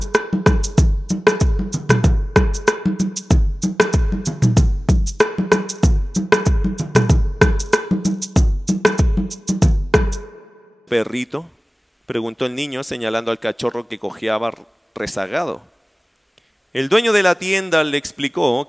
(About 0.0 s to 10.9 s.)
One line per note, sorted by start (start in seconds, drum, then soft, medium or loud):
0.01 shaker medium
0.14 cross-stick medium
0.14 shaker medium
0.33 high conga medium
0.46 kick medium
0.46 cross-stick medium
0.46 high conga medium
0.46 shaker medium
0.64 shaker medium
0.78 kick loud
0.78 low conga medium
0.78 shaker medium
1.10 high conga medium
1.10 shaker medium
1.27 cross-stick loud
1.27 high conga medium
1.27 shaker medium
1.40 kick medium
1.40 shaker medium
1.59 high conga medium
1.73 low conga medium
1.73 shaker medium
1.89 cross-stick medium
1.89 mid tom medium
1.89 high conga medium
1.89 shaker medium
2.04 kick loud
2.04 low conga medium
2.04 shaker medium
2.36 kick medium
2.36 cross-stick medium
2.36 high conga medium
2.36 shaker soft
2.54 shaker medium
2.68 cross-stick medium
2.68 shaker medium
2.86 high conga medium
3.00 high conga medium
3.00 shaker medium
3.17 shaker medium
3.31 kick loud
3.31 low conga medium
3.31 shaker medium
3.62 high conga medium
3.62 shaker medium
3.80 cross-stick loud
3.80 high conga medium
3.80 shaker medium
3.93 kick medium
3.93 shaker medium
4.12 high conga medium
4.26 low conga medium
4.26 shaker medium
4.42 mid tom medium
4.42 high conga medium
4.42 shaker medium
4.57 kick loud
4.57 low conga medium
4.57 shaker medium
4.89 kick medium
4.89 high conga medium
4.89 shaker soft
5.07 shaker medium
5.20 cross-stick loud
5.20 shaker medium
5.38 high conga medium
5.52 cross-stick medium
5.52 high conga medium
5.52 shaker medium
5.69 shaker medium
5.83 kick loud
5.83 low conga medium
5.83 shaker medium
6.15 high conga medium
6.15 shaker medium
6.32 cross-stick loud
6.32 high conga medium
6.32 shaker medium
6.46 kick medium
6.46 shaker medium
6.64 high conga medium
6.78 low conga medium
6.78 shaker medium
6.95 cross-stick medium
6.95 mid tom loud
6.95 high conga medium
6.95 shaker medium
7.10 kick loud
7.10 low conga medium
7.10 shaker medium
7.41 kick medium
7.41 cross-stick medium
7.41 high conga medium
7.41 shaker soft
7.60 shaker medium
7.73 cross-stick medium
7.73 shaker medium
7.91 high conga medium
8.05 high conga medium
8.05 shaker medium
8.22 shaker medium
8.36 kick loud
8.36 low conga medium
8.36 shaker medium
8.68 high conga medium
8.68 shaker medium
8.85 cross-stick loud
8.85 high conga medium
8.85 shaker medium
8.98 kick medium
8.98 shaker medium
9.17 high conga medium
9.31 shaker medium
9.48 high conga medium
9.48 shaker medium
9.62 kick loud
9.62 low conga medium
9.62 shaker medium
9.94 kick medium
9.94 cross-stick loud
9.94 high conga medium
9.94 shaker soft
10.12 shaker medium